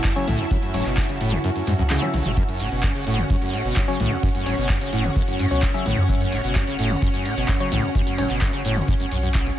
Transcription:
Already playing: C#4 E4 F#4 E5 A5
0.04 F#2, kick, clap, closed hi-hat, cabasa
0.16 C#3 F#3 C#4 C#5, closed hi-hat
0.27 B1 A2, open hi-hat, mid tom, ride, cabasa
0.39 E2, cabasa
0.51 F#2, kick, closed hi-hat, cabasa
0.62 F#2, closed hi-hat
0.74 F#1 A2 F#3 C#4 C#5, open hi-hat, ride, cabasa
0.85 F#1 B2, clap, closed hi-hat, cabasa
0.97 F#2, kick, clap, closed hi-hat, cabasa
1.09 C#3, closed hi-hat
1.21 A2, open hi-hat, ride, cabasa
1.32 E2, closed hi-hat, mid tom, cabasa
1.44 F#2, closed hi-hat, cabasa
1.56 F#2, closed hi-hat
1.67 F#2 G#2, open hi-hat, high tom, ride, cabasa
1.79 C#2 F#2, closed hi-hat, cabasa
1.90 C#2 C#3, clap, closed hi-hat, mid tom, cabasa
2.02 F#3 C#4 E5, closed hi-hat, mid tom
2.14 B1 C#3, open hi-hat, mid tom, ride, cabasa
2.25 F#1 A3, closed hi-hat, mid tom, cabasa
2.37 F#2 C#4 C#5, kick, closed hi-hat, cabasa
2.48 F#2, closed hi-hat
2.60 F#1 A2, open hi-hat, ride, cabasa
2.64 F#5
2.72 F#1 B2, closed hi-hat, cabasa
2.83 F#2, kick, clap, closed hi-hat, cabasa
2.95 C#3, closed hi-hat
3.07 A2, open hi-hat, ride, cabasa
3.18 E2, closed hi-hat, mid tom, cabasa
3.30 F#2, kick, closed hi-hat, cabasa
3.42 F#2, closed hi-hat
3.53 A2, open hi-hat, ride, cabasa
3.65 F#1 B2, cabasa
3.76 F#2, kick, clap, closed hi-hat, cabasa
3.88 C#3 F#3 C#4 C#5, closed hi-hat
4.00 B1 A2, open hi-hat, mid tom, ride, cabasa
4.11 E2, cabasa
4.23 F#2, kick, closed hi-hat, cabasa
4.35 F#2, closed hi-hat
4.46 F#1 A2 F#3 C#4 C#5, open hi-hat, ride, cabasa
4.58 F#1 B2, closed hi-hat, cabasa
4.69 F#2, kick, clap, closed hi-hat, cabasa
4.81 C#3, closed hi-hat
4.93 A2, open hi-hat, ride, cabasa
5.04 E2, closed hi-hat, mid tom, cabasa
5.16 F#2, kick, closed hi-hat, cabasa
5.28 F#2, closed hi-hat
5.39 F#2 A2, open hi-hat, ride, cabasa
5.51 C#2 B2 F#3 C#4 C#5, cabasa
5.62 F#2, kick, clap, closed hi-hat, cabasa
5.74 C#3 F#3 C#4 E5, closed hi-hat
5.86 A1 A2, open hi-hat, mid tom, ride, cabasa
5.97 E2 F#2, cabasa
6.09 F#2, kick, closed hi-hat, cabasa
6.21 F#2, closed hi-hat
6.32 F#1 A2, open hi-hat, ride, cabasa
6.44 F#1 B2, closed hi-hat, cabasa
6.55 F#2, kick, clap, closed hi-hat, cabasa
6.67 C#3, closed hi-hat
6.79 A2, open hi-hat, ride, cabasa
6.91 E2, closed hi-hat, mid tom, cabasa
7.02 F#2, kick, closed hi-hat, cabasa
7.14 F#2, closed hi-hat
7.25 A2, open hi-hat, ride, cabasa
7.37 F#1 B2, cabasa
7.48 F#2, kick, clap, closed hi-hat, cabasa
7.60 C#3 F#3 C#4 C#5, closed hi-hat
7.72 B1 A2, open hi-hat, mid tom, ride, cabasa
7.84 E2, cabasa
7.95 F#2, kick, closed hi-hat, cabasa
8.07 F#2, closed hi-hat
8.18 F#1 A2 F#3 C#4 C#5, open hi-hat, ride, cabasa
8.30 F#1 B2, clap, closed hi-hat, cabasa
8.41 F#2, kick, clap, closed hi-hat, cabasa
8.53 C#3, closed hi-hat
8.65 A2, open hi-hat, ride, cabasa
8.76 E2, closed hi-hat, mid tom, cabasa
8.88 F#2, kick, closed hi-hat, cabasa
9.00 F#2, closed hi-hat
9.11 B1 F#2, open hi-hat, ride, cabasa
9.23 F#2, cabasa
9.34 C#3, kick, clap, closed hi-hat, cabasa
9.46 F#2, closed hi-hat

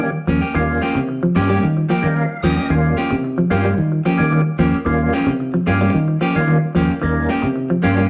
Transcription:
Already playing: G3 A#3 C#4 G4
0.00 D#3
0.27 D#2 F3 A#3 C#4, muted clean electric guitar stroke
0.41 A#3 C#4 G4
0.55 D#2 D#3 G3 A#3 C#4 F4
0.81 F3 A#3 C#4 G4
0.95 C3 C#3
1.23 F3
1.35 G2 F3 G3 A#3 C#4 G4
1.49 G3 A#3 C#4 G4
1.63 D#3
1.89 F3 A#3 G4 G5
2.02 D#3 G3 A#3 C#4 D#4
2.16 F5
2.43 D#2 F3 A#3 C#4 G4 D#5
2.57 A#3 C#4 G4
2.70 D#2 D#3 G3 A#3 C#4 F4
2.97 F3 A#3 C#4 G4
3.11 C3 C#3
3.38 F3
3.50 G2 F3 G3 A#3 C#4 F4 G4
3.65 G3
3.78 D#3
4.05 F3 A#3 C#4 G4
4.17 D#3 G3 A#3 C#4 G4
4.32 D#3
4.58 D#2 F3 A#3 C#4 G4
4.85 D#2 D#3 G3 A#3 C#4 F4
5.13 F3 A#3 C#4 G4
5.26 C3 C#3
5.54 F3
5.66 G2 F3 G3 A#3 C#4 F4 G4
5.81 G3 A#3 C#4 G4
5.94 D#3
6.21 F3 A#3 C#4 G4
6.35 D#3 G3 A#3 C#4 F4
6.48 D#3
6.75 D#2 F3 A#3 C#4 G4
7.02 D#2 D#3 G3 A#3 C#4 D#4
7.29 F3 A#3 C#4 G4
7.42 C3 C#3
7.70 F3
7.82 G2 F3 G3 A#3 C#4 F4 G4
7.96 G3 A#3 C#4 G4

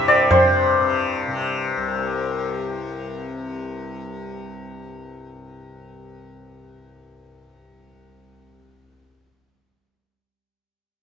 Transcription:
Already playing: C2 G2 C3 C5 E5
0.08 D5, tabla na
0.31 G2 C5, tabla na, tabla ge
0.80 C3
1.28 C3
1.77 C2

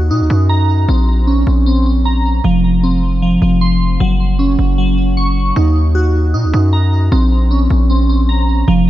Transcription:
Already playing: D#2 F#4
0.11 A#2 D#4
0.21 D#2
0.30 F#2 D#4
0.49 A#5
0.89 A#1 C4
1.27 C#4
1.47 A#1
1.66 C4
1.86 C4
2.05 A#5
2.44 F1 F3
2.83 C4
3.22 F3
3.42 F1 F3
3.61 C6
4.00 F#1 F#3
4.39 C#4
4.59 F#1
4.78 F#3
4.98 F#3
5.17 C#6
5.56 D#2 D#4
5.95 F#4
6.34 A#2 D#4
6.44 D#2
6.54 F#2 D#4
6.73 A#5
7.12 A#1 C4
7.51 C#4
7.70 A#1
7.90 C4
8.09 C4
8.29 A#5
8.68 F1 F3

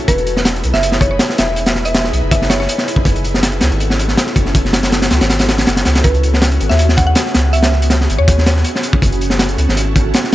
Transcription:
0.08 E1 D#4 E4 G#4 B4, kick, closed hi-hat
0.18 closed hi-hat
0.27 closed hi-hat
0.37 snare
0.45 snare, closed hi-hat
0.56 closed hi-hat
0.64 B1, closed hi-hat
0.74 F#1 E5, snare
0.83 closed hi-hat
0.92 snare
1.01 C#5, kick, closed hi-hat
1.11 C#5
1.19 snare, closed hi-hat
1.30 snare
1.38 E1 E5, snare, closed hi-hat
1.56 D#4 E4 G#4 B4, closed hi-hat
1.66 snare, closed hi-hat
1.75 snare
1.85 E5, closed hi-hat
1.95 snare, closed hi-hat
2.04 snare
2.13 B1, closed hi-hat
2.23 F#1
2.31 E5, kick, closed hi-hat
2.42 snare
2.50 C#5, snare, closed hi-hat
2.60 C#5, snare
2.69 closed hi-hat
2.78 snare
2.88 closed hi-hat
2.96 kick
3.05 F#1 C#4 E4 F#4 A4, kick, closed hi-hat
3.16 closed hi-hat
3.24 closed hi-hat
3.34 snare
3.43 snare, closed hi-hat
3.52 closed hi-hat
3.61 C#2, snare, closed hi-hat
3.71 G#1, closed hi-hat
3.80 closed hi-hat
3.90 snare
3.99 closed hi-hat
4.08 snare
4.17 snare, closed hi-hat
4.27 snare
4.36 F#1, kick, closed hi-hat
4.46 snare
4.55 C#4 E4 F#4 A4, kick, closed hi-hat
4.65 snare
4.73 snare, closed hi-hat
4.83 snare, closed hi-hat
4.92 snare, closed hi-hat
5.02 snare, closed hi-hat
5.11 C#2, snare, closed hi-hat
5.21 G#1, snare, closed hi-hat
5.30 snare, closed hi-hat
5.39 snare, closed hi-hat
5.49 snare, closed hi-hat
5.58 snare, closed hi-hat
5.67 F#1, snare, closed hi-hat
5.76 snare, closed hi-hat
5.85 C#2, snare, closed hi-hat
5.95 snare, closed hi-hat
6.04 C#2 B3 C#4 F#4 G#4 B4, kick, closed hi-hat
6.14 closed hi-hat
6.23 closed hi-hat
6.34 snare
6.42 snare, closed hi-hat
6.52 closed hi-hat
6.60 G#1, closed hi-hat
6.69 D#2 E5, snare
6.79 closed hi-hat
6.89 snare
6.97 F#5, kick, closed hi-hat
7.07 F#5
7.15 snare, closed hi-hat
7.26 snare
7.34 C#2, snare, closed hi-hat
7.53 B3 C#4 F#4 G#4 E5, closed hi-hat
7.63 snare, closed hi-hat
7.72 snare
7.82 closed hi-hat
7.90 snare, closed hi-hat
8.01 snare
8.09 G#1, closed hi-hat
8.18 D#2 C#5
8.28 kick, closed hi-hat
8.38 snare
8.46 snare, closed hi-hat
8.57 snare
8.64 closed hi-hat
8.76 snare
8.83 closed hi-hat
8.93 kick
9.02 F#1 C#4 E4 F#4 A4, kick, closed hi-hat
9.12 closed hi-hat
9.21 closed hi-hat
9.30 snare
9.39 snare, closed hi-hat
9.49 closed hi-hat
9.58 C#2, closed hi-hat
9.68 G#1, snare
9.77 closed hi-hat
9.96 kick, closed hi-hat
10.14 snare, closed hi-hat
10.24 snare

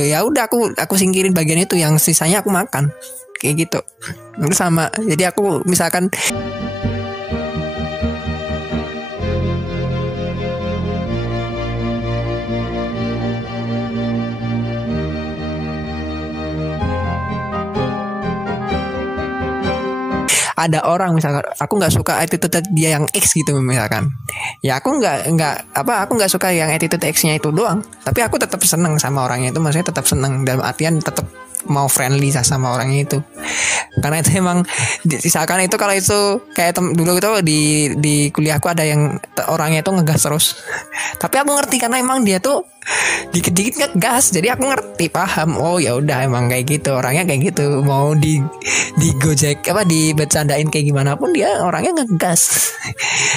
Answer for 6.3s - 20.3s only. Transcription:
Already playing: G4 D5
6.36 G1 G2 A#3
6.60 G1 G2 A#3
6.83 G1 G2 A#3
7.30 D#2 A#3 D#5
7.53 D#2 A#3
7.77 D#2 A#3
8.01 D#2 A#3
8.25 D#2 A#3
8.48 D#2 A#3
8.71 D#2 A#3
9.18 F1 F2 G#3 F4 C5
9.43 G#3 F4 C5
9.65 F1 F2 G#3 F4 C5
9.89 G#3 F4 C5
10.13 F1 F2 G#3 F4 C5
10.37 G#3 F4 C5
10.59 F1 F2 G#3 F4 C5
10.84 G#3 F4 C5
11.07 A#1 A#2 A#3 F4 D5
11.30 A#3 F4 D5
11.53 A#1 A#2 A#3 F4 D5
11.78 A#3 F4 D5
12.01 A#1 A#2 A#3 F4 D5
12.25 A#3 F4 D5
12.48 A#1 A#2 A#3 F4 D5
12.72 A#3 F4 D5
12.95 A#1 A#2 A#3 G4 D5
13.19 A#3 G4 D5
13.43 A#1 A#2 A#3 G4 D5
13.67 A#3 G4 D5
13.90 A#1 A#2 A#3 G4 D5
14.14 A#3 G4 D5
14.38 A#1 A#2 A#3 G4 D5
14.62 A#3 G4 D5
14.86 D#2 D#3 A#3 G4 D#5
15.10 A#3 G4 D#5
15.35 D#2 D#3 A#3 G4 D#5
15.60 A#3 G4 D#5
15.84 D#2 D#3 A#3 G4 D#5
16.07 A#3 G4 D#5
16.31 D#2 D#3 A#3 G4 D#5
16.57 A#3 G4 D#5
16.79 F1 F2 G#3 C4 G4 C5 G5 G#5
17.03 F1 F2 G3 G#3 F5
17.28 F1 F2 G#3 G5
17.52 F1 F2 G3 G#3 D#5 F5
17.75 F1 F2 G#3 C4 D5 G#5
18.23 F1 F2 G#3 C5 G5
18.46 F1 F2 G3 G#3 A#4 F5
18.61 G#4
18.69 D#2 G3 C4 G4 G5
18.93 D#2 G3 C5
19.17 D#2 G3 D#5
19.41 D#2 G3 C5
19.64 D#2 G3 C4 C5 G5
20.11 D#2 G3 D#5

